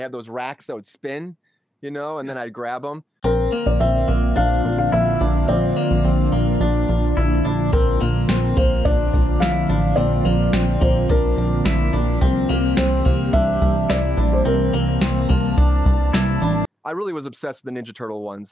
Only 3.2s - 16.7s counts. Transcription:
3.24 analog synth bass A#1, ambient pad D3 F3 A#3 C4 F4, clean electric guitar C4, felt piano A#4
3.52 clean electric guitar A#3
3.66 analog synth bass A#1, felt piano D5
3.80 analog synth bass A#1, clean electric guitar C4, felt piano E5
4.08 analog synth bass A#1, clean electric guitar A#3
4.36 analog synth bass A#1, clean electric guitar D4, felt piano F5
4.65 analog synth bass A#1
4.78 felt piano F5
4.92 analog synth bass A#1, clean electric guitar E4, felt piano E5
5.21 analog synth bass A#1, clean electric guitar D4
5.48 analog synth bass A#1, clean electric guitar C4, ambient pad D4, felt piano D5
5.76 clean electric guitar A#3
5.91 analog synth bass A#1
6.05 analog synth bass A#1, clean electric guitar C4
6.32 analog synth bass A#1, clean electric guitar A#3
6.60 analog synth bass A#1, clean electric guitar D4
6.89 analog synth bass A#1
7.17 analog synth bass A#1, clean electric guitar E4
7.45 analog synth bass A#1, clean electric guitar D4
7.73 analog synth bass A#1, ambient pad D3 F3 A#3 C4 F4, clean electric guitar C4, felt piano A#4, kick, closed hi-hat
8.00 analog synth bass A#1, clean electric guitar A#3, closed hi-hat
8.29 analog synth bass A#1, clean electric guitar C4, snare, closed hi-hat
8.57 analog synth bass A#1, clean electric guitar A#3, felt piano C5, kick, closed hi-hat
8.85 analog synth bass A#1, clean electric guitar D4, felt piano D5, kick, closed hi-hat
9.13 analog synth bass A#1, kick, closed hi-hat
9.40 analog synth bass A#1, clean electric guitar E4, felt piano F5, snare, closed hi-hat
9.69 analog synth bass A1, clean electric guitar D4, closed hi-hat
9.96 analog synth bass A#1, clean electric guitar C4, felt piano D5, closed hi-hat
10.25 analog synth bass A#1, clean electric guitar A#3, closed hi-hat
10.53 analog synth bass A#1, clean electric guitar C4, snare, closed hi-hat
10.81 analog synth bass A#1, clean electric guitar A#3, felt piano C5, kick, closed hi-hat
11.09 analog synth bass A#1, clean electric guitar D4, felt piano A#4, kick, closed hi-hat
11.37 analog synth bass A#1, closed hi-hat
11.65 analog synth bass A#1, clean electric guitar E4, snare, closed hi-hat
11.93 analog synth bass A#1, clean electric guitar D4, closed hi-hat
12.21 analog synth bass C2, ambient pad E3 G3 G4, clean electric guitar C4, kick, closed hi-hat
12.49 analog synth bass C2, clean electric guitar A#3, closed hi-hat
12.77 analog synth bass C2, clean electric guitar C4, felt piano C5, snare, closed hi-hat
13.05 analog synth bass C2, clean electric guitar A#3, kick, closed hi-hat
13.33 analog synth bass C2, clean electric guitar D4, felt piano E5, kick, closed hi-hat
13.61 analog synth bass C2, kick, closed hi-hat
13.90 analog synth bass C2, clean electric guitar E4, felt piano D5, snare, closed hi-hat
14.17 analog synth bass A#1, clean electric guitar D4, closed hi-hat
14.33 felt piano C5
14.45 analog synth bass C2, clean electric guitar C4, felt piano A#4, ambient pad A5, closed hi-hat
14.73 analog synth bass C2, clean electric guitar A#3, closed hi-hat
15.01 analog synth bass C2, clean electric guitar C4, snare, closed hi-hat
15.29 analog synth bass C2, clean electric guitar A#3, kick, closed hi-hat
15.57 analog synth bass C2, clean electric guitar D4, kick, closed hi-hat
15.86 analog synth bass C2, kick, closed hi-hat
16.13 analog synth bass C2, clean electric guitar E4, snare, closed hi-hat
16.42 analog synth bass A1, clean electric guitar D4, closed hi-hat

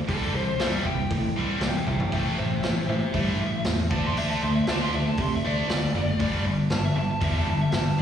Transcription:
0.08 picked electric bass C2, distorted electric guitar C3 E3 G3, lead electric guitar A4, kick, open hi-hat
0.34 picked electric bass C2, distorted electric guitar C3 E3, lead electric guitar C5
0.59 picked electric bass C2, distorted electric guitar C3 E3 G3, lead electric guitar E5, snare, open hi-hat
0.85 picked electric bass C2, distorted electric guitar C3 E3, lead electric guitar G5, kick
1.11 picked electric bass A2, distorted electric guitar C3 E3, kick, open hi-hat
1.36 picked electric bass C2, distorted electric guitar C3 E3 G3
1.61 picked electric bass C2, distorted electric guitar C3 E3, lead electric guitar E5 G5, snare, open hi-hat
1.87 picked electric bass C2, distorted electric guitar C3 E3, lead electric guitar E5 G5, kick
2.00 floor tom
2.12 picked electric bass A1, distorted electric guitar A2 E3 A3, lead electric guitar E5 G5, kick, open hi-hat
2.38 picked electric bass A1, distorted electric guitar A2 E3, lead electric guitar C5 E5
2.63 picked electric bass A1, distorted electric guitar A2 E3, lead electric guitar C5 E5, snare, open hi-hat
2.88 picked electric bass A1, distorted electric guitar A2 E3, lead electric guitar C5 E5
3.14 picked electric bass G2, distorted electric guitar A2 E3 A3, lead electric guitar E5, kick, open hi-hat
3.40 picked electric bass A1, distorted electric guitar A2 E3
3.64 picked electric bass E2, distorted electric guitar A2 E3, snare, open hi-hat
3.91 picked electric bass D2, distorted electric guitar D3 A3 D4, lead electric guitar A5, kick
4.06 lead electric guitar C6
4.17 picked electric bass D2, distorted electric guitar D3 A3 D4, lead electric guitar E5, open hi-hat
4.30 lead electric guitar A5
4.42 picked electric bass D2, distorted electric guitar D3 A3, lead electric guitar C6
4.55 lead electric guitar E5
4.67 picked electric bass D2, distorted electric guitar D3 A3 D4, lead electric guitar A5, snare, open hi-hat
4.82 lead electric guitar C6
4.94 picked electric bass D2, distorted electric guitar D3 A3, lead electric guitar E5
5.07 lead electric guitar A5
5.17 picked electric bass C3, distorted electric guitar D3 A3, kick, open hi-hat
5.22 lead electric guitar C6
5.36 lead electric guitar E5
5.44 picked electric bass D2, distorted electric guitar D3 A3 D4, lead electric guitar D5
5.67 picked electric bass D2, distorted electric guitar D3 A3, snare, open hi-hat
5.94 picked electric bass F#1, distorted electric guitar D3 A3
6.20 picked electric bass G1, distorted electric guitar G2 D3 G3, kick, open hi-hat
6.45 picked electric bass G1, distorted electric guitar G2 D3
6.70 picked electric bass G1, distorted electric guitar G2 D3, lead electric guitar A5, snare, open hi-hat
6.85 lead electric guitar E5
6.96 picked electric bass G1, distorted electric guitar G2 D3, lead electric guitar A5
7.11 lead electric guitar A5
7.21 picked electric bass E2, distorted electric guitar G2 D3 G3, lead electric guitar E5, kick, open hi-hat
7.38 lead electric guitar A5
7.47 picked electric bass G1, distorted electric guitar G2 D3, lead electric guitar A5
7.61 lead electric guitar E5
7.72 picked electric bass G1, distorted electric guitar G2 D3, lead electric guitar A5, snare, open hi-hat

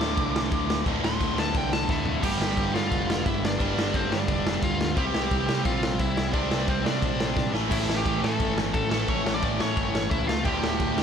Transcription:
Already playing: distorted electric guitar D2 A2 D3 A3 F4, overdriven electric guitar D2 A2 D3, lead electric guitar D6
0.00 picked electric bass D2, overdriven electric guitar D2 A2 D3, snare
0.17 picked electric bass C2, kick, crash
0.36 snare
0.52 picked electric bass D1, kick, crash
0.70 snare
0.85 picked electric bass D1, overdriven electric guitar D2 A2 D3, distorted electric guitar D2 A2 D3 A3 F4, kick, crash
1.02 picked electric bass D1, lead electric guitar C6, snare
1.21 picked electric bass D1, kick, crash
1.35 picked electric bass D2, overdriven electric guitar D2 A2 D3, snare
1.40 lead electric guitar A5
1.55 picked electric bass C2, lead electric guitar G5, kick, crash
1.73 lead electric guitar A5, snare
1.89 picked electric bass D1, lead electric guitar E4 E5 A5, kick, snare
2.05 floor tom
2.21 picked electric bass G1, overdriven electric guitar G2 D3 G3, lead electric guitar G4 G5, kick, crash
2.39 picked electric bass G1, snare
2.57 picked electric bass G1, kick, crash
2.73 picked electric bass G2, overdriven electric guitar G2 D3 G3, lead electric guitar F4 F5, snare
2.92 picked electric bass F1, kick, crash
3.10 snare
3.26 picked electric bass G1, lead electric guitar E4 E5, kick, crash
3.45 lead electric guitar D4 D5, snare
3.57 picked electric bass G1, overdriven electric guitar G2 D3 G3, kick, crash
3.77 picked electric bass G1, snare
3.94 picked electric bass G1, lead electric guitar C4 C5, kick, crash
4.10 picked electric bass G2, overdriven electric guitar G2 D3 G3, lead electric guitar D4 D5, snare
4.28 picked electric bass F1, kick, crash
4.47 snare
4.62 picked electric bass D2, lead electric guitar F4 F5, kick, crash
4.81 snare
4.95 picked electric bass C2, overdriven electric guitar C3 G3 C4, lead electric guitar G4 G5, kick, crash
5.13 picked electric bass C2, snare
5.31 picked electric bass C2, kick, crash
5.46 picked electric bass C3, overdriven electric guitar C3 G3 C4, snare
5.65 picked electric bass A#1, lead electric guitar F4 F5, kick, crash
5.83 snare
5.99 picked electric bass C2, lead electric guitar E4 E5, kick, crash
6.17 snare
6.32 picked electric bass C2, overdriven electric guitar C3 G3 C4, lead electric guitar D4 D5, kick, crash
6.51 picked electric bass C2, snare
6.68 picked electric bass C2, lead electric guitar C4 C5, kick, crash
6.83 picked electric bass C3, overdriven electric guitar C3 G3 C4, lead electric guitar D4 D5, snare
7.02 picked electric bass A#1, kick, crash
7.20 snare
7.37 picked electric bass A#1, kick, snare
7.53 picked electric bass A1, overdriven electric guitar A2 E3 A3, snare
7.69 picked electric bass A1, distorted electric guitar A2 E3 A3 C#4 E4 A4, lead electric guitar E4 E5, kick, crash
7.87 picked electric bass A1, snare
7.97 lead electric guitar G4 G5
8.04 picked electric bass A1, overdriven electric guitar A2 E3 A3, kick, crash
8.21 picked electric bass A2, lead electric guitar A4 A5, snare
8.40 picked electric bass G1, kick, crash
8.58 snare
8.74 picked electric bass A1, lead electric guitar A4 A5, kick, crash
8.90 overdriven electric guitar A2 E3 A3, lead electric guitar A4 A5, snare
9.06 picked electric bass A1, distorted electric guitar A2 E3 A3 C#4 E4 A4, lead electric guitar C#5 C#6, kick, crash
9.26 picked electric bass A1, snare
9.34 lead electric guitar D5 D6
9.41 picked electric bass A1, overdriven electric guitar A2 E3 A3, kick, crash
9.60 picked electric bass A2, lead electric guitar C#5 C#6, snare
9.77 picked electric bass G1, kick, crash
9.95 snare
10.11 picked electric bass C#2, lead electric guitar E4 E5, kick, crash
10.27 lead electric guitar F4 F5, snare
10.43 picked electric bass D1, distorted electric guitar D2 A2 D3 A3 F4, overdriven electric guitar D2 A2 D3, lead electric guitar G4 G5, kick, crash
10.62 picked electric bass D1, snare
10.80 picked electric bass D1, kick, crash
10.96 picked electric bass D2, overdriven electric guitar D2 A2 D3, snare

